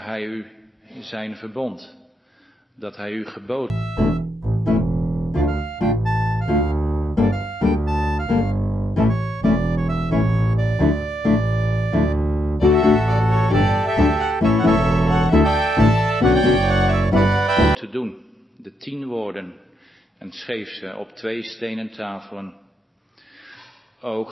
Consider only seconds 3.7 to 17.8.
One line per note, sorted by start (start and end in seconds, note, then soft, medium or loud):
3.70 4.17 E5 medium
3.97 4.17 E1 medium
3.97 4.07 D3 medium
3.97 4.07 A3 medium
3.97 4.08 D4 medium
3.97 4.07 E4 medium
4.43 4.63 A1 medium
4.66 5.31 E1 medium
4.66 4.75 E3 medium
4.66 4.76 A3 medium
4.66 4.76 C#4 medium
4.66 4.76 E4 medium
5.34 5.54 D2 medium
5.34 5.43 D3 medium
5.34 5.44 A3 medium
5.34 5.44 D4 medium
5.34 5.44 F4 medium
5.34 5.41 D5 medium
5.47 5.79 F5 medium
5.79 6.45 A1 medium
5.79 5.90 D3 medium
5.79 5.90 A3 medium
5.79 5.90 D4 medium
5.79 5.90 F4 medium
5.79 5.92 G5 medium
6.05 6.39 A5 medium
6.41 6.71 F5 medium
6.48 7.13 D2 medium
6.48 6.57 D3 medium
6.48 6.58 A3 medium
6.48 6.58 D4 medium
6.48 6.58 F4 medium
7.17 7.36 G1 medium
7.17 7.26 D3 medium
7.17 7.26 G3 medium
7.17 7.26 A#3 medium
7.17 7.26 D4 medium
7.17 7.26 A4 medium
7.22 7.31 D5 medium
7.32 7.62 F5 medium
7.61 8.27 D2 medium
7.61 7.71 D3 medium
7.61 7.71 G3 medium
7.61 7.71 A#3 medium
7.61 7.71 D4 medium
7.61 7.71 A4 medium
7.61 7.74 G5 medium
7.87 8.18 A5 medium
8.19 8.50 F5 medium
8.28 8.94 G1 medium
8.28 8.38 D3 medium
8.28 8.39 G3 medium
8.28 8.39 A#3 medium
8.28 8.39 D4 medium
8.28 8.40 A4 medium
8.96 9.17 A1 medium
8.96 9.06 E3 medium
8.96 9.06 A3 medium
8.96 9.06 C#4 medium
8.96 9.07 E4 medium
8.96 9.04 A4 medium
9.09 9.41 C#5 medium
9.42 10.07 E1 medium
9.42 9.52 E3 medium
9.42 9.52 A3 medium
9.42 9.53 C#4 medium
9.42 9.53 E4 medium
9.42 9.75 D5 medium
9.77 9.88 C#5 medium
9.89 10.10 E5 medium
10.10 10.75 A1 medium
10.10 10.20 E3 medium
10.10 10.20 A3 medium
10.10 10.20 C#4 medium
10.10 10.21 E4 medium
10.10 10.53 C#5 medium
10.58 12.12 D5 medium
10.78 10.98 D2 medium
10.78 10.88 D3 medium
10.78 10.88 F3 medium
10.78 10.88 A3 medium
10.78 10.89 D4 medium
10.78 10.89 E4 medium
11.24 11.89 A1 medium
11.24 11.33 D3 medium
11.24 11.33 F3 medium
11.24 11.33 A3 medium
11.24 11.34 D4 medium
11.24 11.34 E4 medium
11.92 12.58 D2 medium
11.92 12.02 D3 medium
11.92 12.01 F3 medium
11.92 12.02 A3 medium
11.92 12.02 D4 medium
11.92 12.02 E4 medium
12.60 12.80 D2 medium
12.60 12.78 D3 medium
12.60 12.78 A3 medium
12.60 12.79 D4 medium
12.60 12.79 F#4 medium
12.60 13.49 F#4 medium
12.60 12.72 A4 medium
12.60 12.71 D5 medium
12.60 12.74 D5 medium
12.74 13.49 A4 medium
12.74 13.08 E5 medium
12.74 13.05 E5 medium
12.82 13.49 A1 medium
12.82 12.92 D3 medium
12.82 12.93 A3 medium
12.82 12.93 D4 medium
12.82 12.93 F#4 medium
13.07 13.17 D5 medium
13.07 13.19 D5 medium
13.29 13.50 C#5 medium
13.29 13.52 C#5 medium
13.50 13.71 G1 medium
13.50 13.60 D3 medium
13.50 13.60 G3 medium
13.50 13.60 D4 medium
13.50 13.60 G4 medium
13.50 13.86 G4 medium
13.50 13.86 A4 soft
13.50 13.83 D5 medium
13.50 13.87 D5 medium
13.85 14.39 G4 medium
13.85 14.39 A4 medium
13.85 14.17 E5 medium
13.85 14.18 E5 medium
13.97 14.16 D2 medium
13.97 14.06 D3 medium
13.97 14.06 G3 medium
13.97 14.07 D4 medium
13.97 14.07 G4 medium
14.20 14.30 F#5 medium
14.20 14.31 F#5 medium
14.41 14.61 A1 medium
14.41 14.58 E3 medium
14.41 14.58 A3 medium
14.41 14.59 C#4 medium
14.41 14.59 E4 medium
14.41 14.65 A4 medium
14.41 14.66 C#5 medium
14.41 14.50 E5 medium
14.41 14.51 E5 medium
14.58 14.64 F#5 soft
14.58 14.66 F#5 medium
14.63 15.29 E1 medium
14.63 14.73 E3 medium
14.63 14.73 A3 medium
14.63 14.73 C#4 medium
14.63 14.73 E4 medium
14.63 15.29 A4 medium
14.63 15.30 C#5 medium
14.63 15.07 E5 medium
14.63 15.08 E5 medium
15.10 15.30 F#5 medium
15.10 15.32 F#5 medium
15.31 15.51 D2 medium
15.31 15.41 D3 medium
15.31 15.41 A3 medium
15.31 15.42 D4 medium
15.31 15.42 E4 medium
15.31 16.19 A4 medium
15.31 15.42 E5 medium
15.31 15.44 E5 medium
15.44 15.77 D5 medium
15.44 15.77 E5 medium
15.44 15.76 G5 medium
15.44 15.79 G5 medium
15.77 15.97 A1 medium
15.77 15.86 D3 medium
15.77 15.87 A3 medium
15.77 15.87 D4 medium
15.77 15.87 E4 medium
15.77 16.20 D5 medium
15.77 16.20 E5 medium
15.77 16.09 A5 medium
15.77 16.10 A5 medium
16.20 16.42 B1 medium
16.20 16.38 B2 medium
16.20 16.38 D3 medium
16.20 16.39 B3 medium
16.20 16.39 C#4 medium
16.20 16.39 F#4 medium
16.20 16.33 D5 medium
16.20 16.32 F#5 medium
16.20 16.34 F#5 medium
16.25 16.33 C#5 medium
16.33 17.09 C#5 medium
16.33 17.09 D5 medium
16.33 16.65 G5 medium
16.33 16.69 G5 medium
16.43 17.10 F#1 medium
16.43 16.53 B2 medium
16.43 16.53 D3 medium
16.43 16.53 B3 medium
16.43 16.54 C#4 medium
16.43 16.54 F#4 medium
16.67 16.89 F#5 medium
16.67 16.90 F#5 medium
16.89 17.00 E5 medium
16.89 17.03 E5 medium
17.12 17.32 G1 medium
17.12 17.21 G3 medium
17.12 17.22 B3 medium
17.12 17.22 E4 medium
17.12 17.75 D5 medium
17.12 17.44 F#5 medium
17.12 17.46 F#5 medium
17.16 17.47 B4 medium
17.47 17.75 B4 medium
17.47 17.75 E5 medium
17.47 17.75 G5 medium
17.57 17.75 D2 medium
17.57 17.66 G3 medium
17.57 17.67 B3 medium
17.57 17.67 E4 medium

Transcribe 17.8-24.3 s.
te doen, de tien woorden, en schreef ze op twee stenen tafelen. Ook